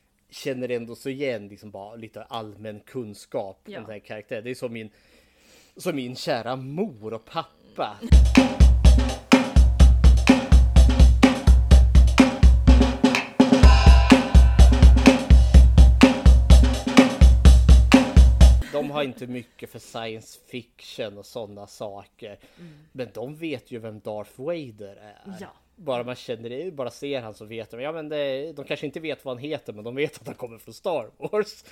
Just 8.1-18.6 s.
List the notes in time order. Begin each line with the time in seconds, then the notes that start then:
8.12 kick, closed hi-hat
8.25 closed hi-hat
8.35 finger snap, snare, closed hi-hat
8.60 kick, closed hi-hat
8.85 kick, closed hi-hat
8.98 snare
9.09 closed hi-hat
9.32 finger snap, snare, closed hi-hat
9.44 closed hi-hat
9.56 kick, closed hi-hat
9.80 kick, closed hi-hat
10.04 kick, closed hi-hat
10.17 closed hi-hat
10.27 finger snap, snare, closed hi-hat
10.52 kick, closed hi-hat
10.76 kick, closed hi-hat
10.88 snare
10.99 kick, closed hi-hat
11.22 finger snap, snare, closed hi-hat
11.35 closed hi-hat
11.47 kick, closed hi-hat
11.71 kick, closed hi-hat
11.95 kick, closed hi-hat
12.07 closed hi-hat
12.18 finger snap, snare, closed hi-hat
12.43 kick, closed hi-hat
12.67 kick, snare
12.80 snare
13.04 snare
13.15 finger snap
13.40 snare
13.52 snare
13.63 kick, crash
13.87 kick, closed hi-hat
14.10 finger snap, snare, closed hi-hat
14.35 kick, closed hi-hat
14.59 kick, closed hi-hat
14.72 snare
14.82 kick, closed hi-hat
14.96 snare
15.06 finger snap, snare, closed hi-hat
15.19 closed hi-hat
15.30 kick, open hi-hat
15.54 kick, closed hi-hat
15.78 kick, closed hi-hat
16.01 finger snap, snare, closed hi-hat
16.26 kick, closed hi-hat
16.50 kick, closed hi-hat
16.63 snare
16.73 closed hi-hat
16.87 snare
16.97 finger snap, snare, closed hi-hat
17.10 closed hi-hat
17.21 kick, closed hi-hat
17.45 kick, closed hi-hat
17.69 kick, closed hi-hat
17.92 finger snap, snare, closed hi-hat
18.17 kick, closed hi-hat
18.41 kick, closed hi-hat